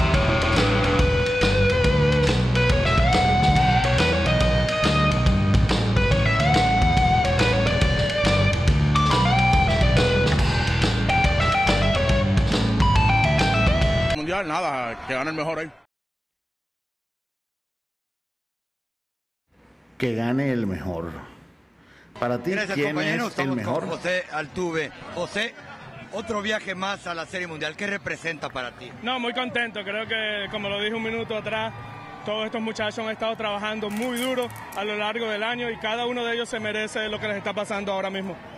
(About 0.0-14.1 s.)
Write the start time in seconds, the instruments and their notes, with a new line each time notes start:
0.00 fingered electric bass E2, lead electric guitar G4 E5
0.14 fingered electric bass E1, lead electric guitar E4 C#5, kick, ride
0.29 lead electric guitar E4 C#5
0.39 fingered electric bass E1, lead electric guitar E4, ride
0.44 lead electric guitar C#5
0.51 fingered electric bass A1, snare
0.56 lead electric guitar D4 B4, snare, ride
0.71 lead electric guitar D4 B4
0.83 fingered electric bass E1, lead electric guitar D4 B4, ride
0.99 fingered electric bass E1, lead electric guitar B4, kick, ride
1.26 muted fingered electric bass stroke, ride
1.41 fingered electric bass G1, snare, ride
1.69 fingered electric bass E1, ride
1.84 fingered electric bass D2, kick, ride
2.12 ride
2.22 snare
2.27 fingered electric bass B1, snare, ride
2.55 lead electric guitar B4, ride
2.69 fingered electric bass E1, lead electric guitar C#5, kick, ride
2.85 lead electric guitar E5, snare
2.97 fingered electric bass B1, lead electric guitar F#5, kick, ride
3.12 fingered electric bass E1, snare, ride
3.40 fingered electric bass D2, snare
3.48 kick
3.55 fingered electric bass B1, kick, crash, ride
3.82 fingered electric bass B1, lead electric guitar C#5, ride
3.97 fingered electric bass E2, lead electric guitar B4, snare, ride
4.13 lead electric guitar C#5
4.25 fingered electric bass B1, lead electric guitar D#5, ride
4.40 fingered electric bass B1, kick, ride
4.68 muted fingered electric bass stroke, ride
4.83 fingered electric bass D2, snare, ride
5.11 fingered electric bass B1, ride
5.26 fingered electric bass G2, kick, ride
5.54 fingered electric bass A1, kick, ride
5.68 fingered electric bass A1, snare, ride
5.96 fingered electric bass G1, lead electric guitar B4, kick, ride
6.11 fingered electric bass A1, lead electric guitar C#5, kick, ride
6.25 lead electric guitar E5
6.39 fingered electric bass D2, lead electric guitar F#5, ride
6.53 fingered electric bass A1, snare, ride
6.81 fingered electric bass E2, kick, ride
6.97 fingered electric bass E1, kick, ride
7.24 fingered electric bass E1, lead electric guitar C#5, ride
7.38 fingered electric bass A1, lead electric guitar B4, snare, ride
7.53 lead electric guitar C#5
7.66 fingered electric bass E1, lead electric guitar D5, ride
7.81 fingered electric bass E1, kick, ride
7.97 snare
8.09 muted fingered electric bass stroke, ride
8.23 fingered electric bass G1, snare, ride
8.51 fingered electric bass E1, ride
8.67 fingered electric bass D2, kick, ride
8.96 lead electric guitar D6, ride
9.05 snare
9.10 fingered electric bass B1, lead electric guitar B5, snare, ride
9.25 lead electric guitar G5
9.38 ride
9.53 fingered electric bass E1, kick, ride
9.68 lead electric guitar E5, snare
9.81 fingered electric bass B1, lead electric guitar D5, kick, ride
9.96 fingered electric bass E1, lead electric guitar B4, snare, ride
10.24 fingered electric bass D2, snare
10.32 floor tom
10.38 fingered electric bass E1, kick, crash
10.66 fingered electric bass E1, ride
10.81 fingered electric bass A1, snare, ride
11.08 fingered electric bass E1, lead electric guitar G5, ride
11.24 fingered electric bass E1, lead electric guitar D5, kick, ride
11.40 lead electric guitar E5, snare
11.52 lead electric guitar G5, muted fingered electric bass stroke, ride
11.66 fingered electric bass G1, lead electric guitar D5, snare, ride
11.82 lead electric guitar E5
11.94 fingered electric bass E1, lead electric guitar C#5, ride
12.09 fingered electric bass G2, kick, ride
12.37 fingered electric bass A1, kick, ride
12.46 snare
12.52 fingered electric bass A1, snare, ride
12.80 fingered electric bass G1, lead electric guitar B5, kick, ride
12.95 fingered electric bass A1, lead electric guitar A5, kick, ride
13.09 lead electric guitar G5
13.22 fingered electric bass D2, lead electric guitar E5, ride
13.38 fingered electric bass A1, lead electric guitar G5, snare, ride
13.54 lead electric guitar E5
13.66 fingered electric bass E2, lead electric guitar E5, kick, ride
13.81 fingered electric bass E1, kick, ride
14.09 fingered electric bass E1, ride